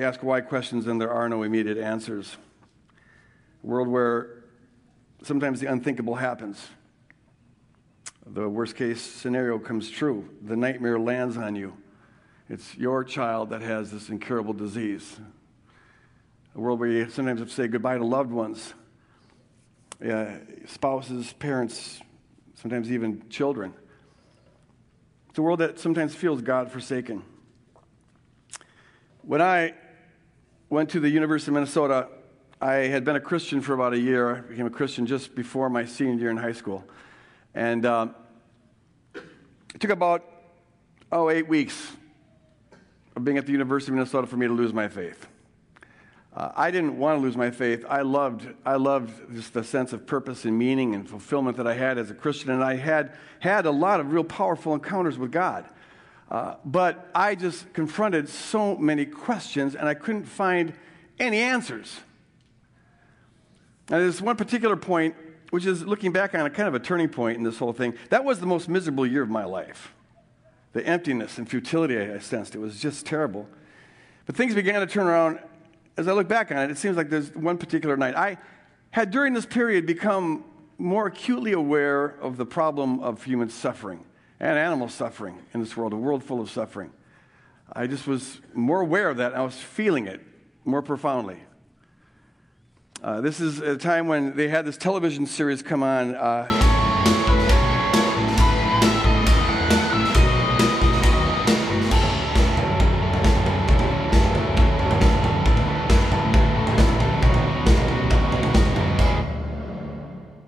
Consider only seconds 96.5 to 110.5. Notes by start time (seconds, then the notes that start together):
Already playing: F#3 A3 C#4 A4 E5
96.51 snare
96.60 A1 F#2 C#3 F#3 A3 C#4 A4 C#5, kick, ride bell
96.94 F#1
97.05 F#2 C#3 F#3 A3 C#4 A4 C#5, snare, ride bell
97.26 F#1 F#2 C#3 F#3 A3 C#4 A4 B4, kick
97.39 snare
97.49 F#2 C#3 F#3 A3 C#4 A4 C#5, kick, ride bell
97.60 B1
97.93 F#2 C#3 F#3 A3 C#4 A4, snare, ride bell
98.14 A1 F#2 C#3 F#3 A3 C#4 A4
98.27 snare
98.36 A1 A2 E3 A3 B3 A4, kick, ride bell
98.41 B4
98.73 A1
98.82 A2 E3 A3 B3 A4 E5, snare, ride bell
99.04 A1 A2 E3 A3 B3 A4 D#5, kick
99.25 A2 E3 A3 B3 A4, kick, ride bell
99.38 E2
99.49 F#5
99.60 E2
99.69 A2 E3 A3 B3 A4, snare, ride bell
99.92 A1 A2 E3 A3 B3 A4 E5
100.04 snare
100.14 B1 B2 F#3 B3 D#4 F#4 D#5, kick, ride bell
100.49 B1
100.59 B2 F#3 B3 D#4 F#4, snare, ride bell
100.81 B1 B2 F#3 B3 D#4 F#4, kick, snare
100.92 snare
101.02 B2 F#3 B3 D#4 F#4, kick, ride bell
101.15 D#2
101.47 B2 F#3 B3 D#4 F#4, snare, ride bell
101.69 G1 B2 F#3 B3 D#4 F#4
101.81 snare
101.90 F#1 F#2 C#3 F#3 A3 C#4 A4, kick, floor tom, crash
102.02 floor tom
102.13 F#2 C#3 F#3 A3 C#4 A4
102.34 E1 F#2 C#3 F#3 A3 C#4 A4, kick, snare
102.57 F#2 C#3 F#3 A3 C#4 A4, floor tom, mid tom
102.69 F#2
102.80 F#2 C#3 F#3 A3 C#4 A4, kick, floor tom
103.02 F#2 C#3 F#3 A3 C#4 A4
103.13 floor tom
103.23 F#2 C#3 F#3 A3 C#4 A4, kick, snare, floor tom, mid tom
103.35 F#2, floor tom
103.45 F#2 C#3 F#3 A3 C#4 A4, floor tom, mid tom
103.68 E1 F#2 C#3 F#3 A3 C#4 A4, kick, floor tom
103.79 floor tom
103.90 F#2 C#3 F#3 A3 C#4 A4
104.11 F#1 F#2 C#3 F#3 A3 C#4 A4, kick, snare
104.24 floor tom
104.34 F#2 C#3 F#3 A3 C#4 A4, floor tom
104.48 F#1
104.56 F#2 C#3 F#3 A3 C#4 A4, kick, floor tom
104.78 F#1 F#2 C#3 F#3 A3 C#4 A4, floor tom
104.91 floor tom, mid tom
105.00 F#2 C#3 F#3 A3 C#4 A4, kick, snare, floor tom, mid tom
105.13 F#1, floor tom
105.22 F#2 C#3 F#3 A3 C#4 A4, floor tom, mid tom
105.44 A1 A2 E3 A3 B3 A4, kick, floor tom
105.57 floor tom
105.67 A2 E3 A3 B3 A4
105.88 F#1 A2 E3 A3 B3 A4, kick, snare
106.11 A2 E3 A3 B3 A4, floor tom, mid tom
106.24 A2
106.33 A2 E3 A3 B3 A4, kick, floor tom
106.55 A2 E3 A3 B3 A4
106.67 floor tom
106.78 A2 E3 A3 B3 A4, kick, snare, floor tom, mid tom
106.89 A#1, floor tom
107.00 A2 E3 A3 B3 A4, floor tom, mid tom
107.22 B1 B2 F#3 B3 D#4 F#4, kick, floor tom
107.34 floor tom
107.46 B2 F#3 B3 D#4 F#4
107.66 B1 B2 F#3 B3 D#4 F#4, kick, snare
107.77 floor tom
107.88 B2 F#3 B3 D#4 F#4, floor tom
107.99 B1
108.10 B2 F#3 B3 D#4 F#4, kick, floor tom
108.32 B1 B2 F#3 B3 D#4 F#4, floor tom
108.43 floor tom, mid tom
108.54 G#2 B2 F#3 B3 D#4 F#4, kick, snare, floor tom, mid tom
108.65 floor tom
108.76 F#2 B2 F#3 B3 D#4 F#4, floor tom, mid tom
108.98 E1 E2 B2 E3 G#3 B3 G#4, kick, floor tom, crash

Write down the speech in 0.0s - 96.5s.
ask why questions and there are no immediate answers. A world where sometimes the unthinkable happens. The worst case scenario comes true. The nightmare lands on you it's your child that has this incurable disease. A world where you sometimes have to say goodbye to loved ones, uh, spouses, parents, sometimes even children. It's a world that sometimes feels God forsaken. When I went to the University of Minnesota, I had been a Christian for about a year. I became a Christian just before my senior year in high school. And um, it took about, oh, eight weeks of being at the University of Minnesota for me to lose my faith. Uh, I didn't want to lose my faith. I loved, I loved just the sense of purpose and meaning and fulfillment that I had as a Christian, and I had had a lot of real powerful encounters with God. Uh, but I just confronted so many questions, and I couldn't find any answers. Now, there's one particular point, which is looking back on a kind of a turning point in this whole thing. That was the most miserable year of my life the emptiness and futility I sensed. It was just terrible. But things began to turn around. As I look back on it, it seems like there's one particular night. I had during this period become more acutely aware of the problem of human suffering and animal suffering in this world, a world full of suffering. I just was more aware of that. I was feeling it more profoundly. Uh, this is a time when they had this television series come on. Uh,